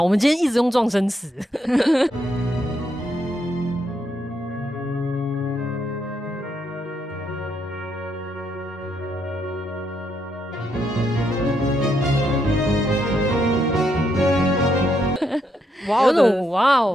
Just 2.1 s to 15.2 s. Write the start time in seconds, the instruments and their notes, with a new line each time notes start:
Already playing: harp F#3 D#4 F#4
2.13 double bass section B1, cello section B2, harp B2, viola section B3, clarinet G#4, violin section D#5 F#5 B5
2.36 harp F#3
2.55 cello section D#2, double bass section D#2, harp F#4
2.78 harp D#4, clarinet F#4
3.00 double bass section F1, cello section F2, harp F2, viola section A3, clarinet F4, violin section D#5 A5 C6
3.23 harp C3
3.45 harp A4
3.66 harp D#4
3.70 harp A#2
3.74 harp F4
3.79 harp G#4
3.83 french horn section A#3, clarinet G#4, harp C#5, oboe C#5, flute section F5
4.07 clarinet G#4, oboe C#5, flute section F5
4.28 clarinet G#4, oboe C#5, flute section F5
4.50 clarinet G#4, oboe C#5, flute section F5
4.55 harp C#3
4.59 harp F4
4.64 harp G#4
4.68 clarinet G#4, harp C#5, oboe C#5, flute section F5
4.74 french horn section C#4
4.93 clarinet G#4, oboe C#5, flute section F5
5.13 clarinet G#4, oboe C#5, flute section F5
5.35 clarinet G#4, oboe C#5, flute section F5
5.39 harp G#2
5.44 harp D#4
5.48 harp G#4
5.53 harp C5, oboe C5
5.57 french horn section G#3, clarinet G#4, flute section D#5
5.78 clarinet G#4, oboe C5, flute section D#5
6.00 clarinet G#4, oboe C5, flute section D#5
6.20 clarinet G#4, oboe C5, flute section D#5
6.25 harp D#3
6.30 harp D#4
6.34 harp F#4
6.39 french horn section D#3, harp A#4, oboe A#4, flute section D#5
6.44 clarinet F#4
6.63 clarinet F#4, oboe A#4, flute section D#5
6.84 clarinet F#4, oboe A#4, flute section D#5
7.07 harp F#2, clarinet F#4, oboe A#4, flute section D#5
7.14 harp C#4
7.19 harp F#4
7.24 harp A#4, oboe A#4, flute section C#5
7.28 french horn section F#3, clarinet F#4
7.49 clarinet F#4, oboe A#4, flute section C#5
7.70 clarinet F#4, oboe A#4, flute section C#5
7.91 clarinet F#4, oboe A#4, flute section C#5
8.12 clarinet F#4, oboe A#4, flute section C#5
8.33 clarinet F#4, oboe A#4, flute section C#5
8.55 clarinet F#4, oboe A#4, flute section C#5
8.76 clarinet F#4, oboe A#4, flute section C#5
8.81 harp F#2
8.86 harp D#4
8.90 harp F#4
8.95 clarinet F#4, harp A#4
8.99 oboe A#4, flute section D#5
9.21 clarinet F#4, oboe A#4, flute section D#5
9.43 clarinet F#4, oboe A#4, flute section D#5
9.65 clarinet F#4, oboe A#4, flute section D#5
9.86 clarinet F#4, oboe A#4, flute section D#5
10.09 clarinet F#4, oboe A#4, flute section D#5
10.30 clarinet F#4, oboe A#4, flute section D#5
10.52 french horn section F3, violin section F4, trumpet F4, clarinet F#4, oboe A#4, flute section D#5
10.56 harp A#2, french horn section F#3, violin section F#4, trumpet F#4
10.61 harp C#4, violin section F#4
10.66 harp F4
10.70 cello section A#2, french horn section G#3, clarinet F4, violin section G#4, harp A#4, oboe C#5, flute section F5
10.74 double bass section A#1, tuba A#1, viola section F4 C#5, trumpet G#4, violin section G#4
10.94 double bass section A#1, tuba A#1, cello section A#2, viola section F4 C#5
11.15 tuba A#1, double bass section A#1, cello section A#2, french horn section A#3, clarinet F4, viola section F4 C#5, violin section A#4, trumpet A#4, oboe C#5, flute section F5
11.30 french horn section C4, violin section C5, trumpet C5
11.38 tuba A#1, double bass section A#1, cello section A#2, harp C#3, viola section F4 C#5
11.43 french horn section C#4, harp C#4, violin section C#5
11.47 harp F4, trumpet C#5
11.55 cello section C#3, french horn section C#4, harp G#4, oboe C#5
11.59 tuba C#2, double bass section C#2, viola section F4 C#5, clarinet G#4, violin section C#5, trumpet C#5, flute section F5
11.78 tuba C#2, double bass section C#2, french horn section D#4, viola section F4 C#5, violin section D#5
11.82 cello section C#3, trumpet D#5
12.00 double bass section C#2, tuba C#2, cello section C#3, french horn section F4, viola section F4 C#5, clarinet G#4, oboe C#5, flute section F5, violin section F5, trumpet F5
12.16 french horn section C4, violin section C5, trumpet C5
12.23 tuba C#2, double bass section C#2, cello section C#3, viola section F4 C#5
12.27 harp G#2, french horn section C#4
12.32 harp C4, violin section C#5, trumpet C#5
12.36 harp D#4
12.40 french horn section D#4, harp G#4, clarinet G#4, oboe C5, violin section D#5, flute section D#5
12.45 tuba G#1, double bass section G#1, cello section G#2, viola section G#4 C5, trumpet D#5, violin section D#5
12.66 tuba G#1, double bass section G#1, cello section G#2, viola section G#4 C5
12.84 tuba G#1, double bass section G#1, cello section G#2, french horn section C4, clarinet G#4, violin section C5, oboe C5, trumpet C5, flute section D#5
12.89 viola section G#4 C5, violin section C5
12.99 french horn section A#3, violin section A#4, trumpet A#4
13.05 tuba G#1, violin section A#4, viola section C5
13.10 double bass section G#1, cello section G#2, harp D#3, french horn section C4, viola section G#4
13.15 harp A#3, violin section C5, trumpet C5
13.22 harp F#4
13.26 french horn section A#3, clarinet F#4, harp A#4, violin section A#4, oboe A#4
13.30 tuba D#2, cello section D#2, double bass section D#2, viola section F#4 A#4, trumpet A#4, violin section A#4, flute section F#5
13.51 tuba D#2, double bass section D#2, cello section D#2, viola section F#4 A#4
13.69 tuba D#2, french horn section F#3, clarinet F#4, oboe A#4
13.73 cello section D#2, double bass section D#2, viola section F#4 A#4, trumpet F#4, violin section F#4, flute section F#5
13.93 tuba D#2, double bass section D#2, cello section D#2, harp F#2, viola section F#4 A#4
14.02 harp A#3
14.07 harp F#4
14.11 french horn section C#4, harp A#4, oboe A#4
14.15 tuba F#1, double bass section F#1, cello section F#2, clarinet F#4, viola section F#4 A#4, violin section C#5, trumpet C#5, flute section F#5
14.37 tuba F#1, double bass section F#1, cello section F#2, viola section F#4 A#4
14.56 tuba F#1, double bass section F#1, cello section F#2, french horn section A#3, clarinet F#4, viola section F#4 A#4, oboe A#4, violin section A#4, trumpet A#4, flute section F#5
14.70 french horn section C4, violin section C5, trumpet C5
14.79 tuba F#1, double bass section F#1, cello section F#2, viola section F#4 A#4
14.84 french horn section C#4, violin section C#5, trumpet C#5
14.98 tuba F#1, double bass section F#1, cello section F#2, french horn section A#3, clarinet F#4, viola section F#4 A#4, oboe A#4, violin section A#4, trumpet A#4, flute section F#5
15.03 violin section A#4